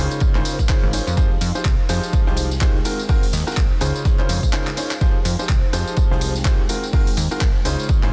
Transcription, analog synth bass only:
0.35 G#1
0.83 G#1
1.07 F2
1.41 F2
1.65 C2
1.89 F2
2.27 C2
3.33 D#2
3.57 A#1
3.81 C#2
4.29 F2
5.25 F2
5.49 C2
5.73 F2
6.11 C2
7.17 D#2
7.41 A#1
7.65 C#2
8.03 G#1

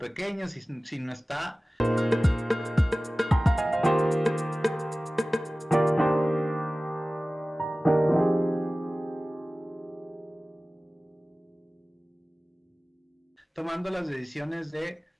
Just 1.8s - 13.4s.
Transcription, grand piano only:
Already playing: A#2 A#3 D#4 G#4
1.80 C5
3.31 G5 A#5 C6
3.46 F5 A#5
3.58 D#5 F5 G#5
3.73 C5 F5
3.83 D#3 A#3 F4 G4 C5
5.71 D#3 A#3 F4 G4 D5
5.98 D#3 A#3 D4 G4 C5
7.60 A#5
7.85 D#3 A#3 D4 G4 A#4 D#5
8.08 F3 C4
8.13 D#4 G4
8.19 G#4

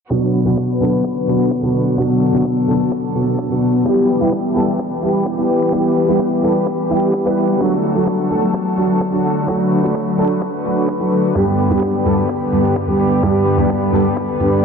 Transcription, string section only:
0.10 D3 F#3 B3 F#4 B4
1.98 A4
3.86 E3 G3 G4 B4
7.61 D3 F#3 A3 F#4 A4
9.48 B4
11.35 G3 B3 G4

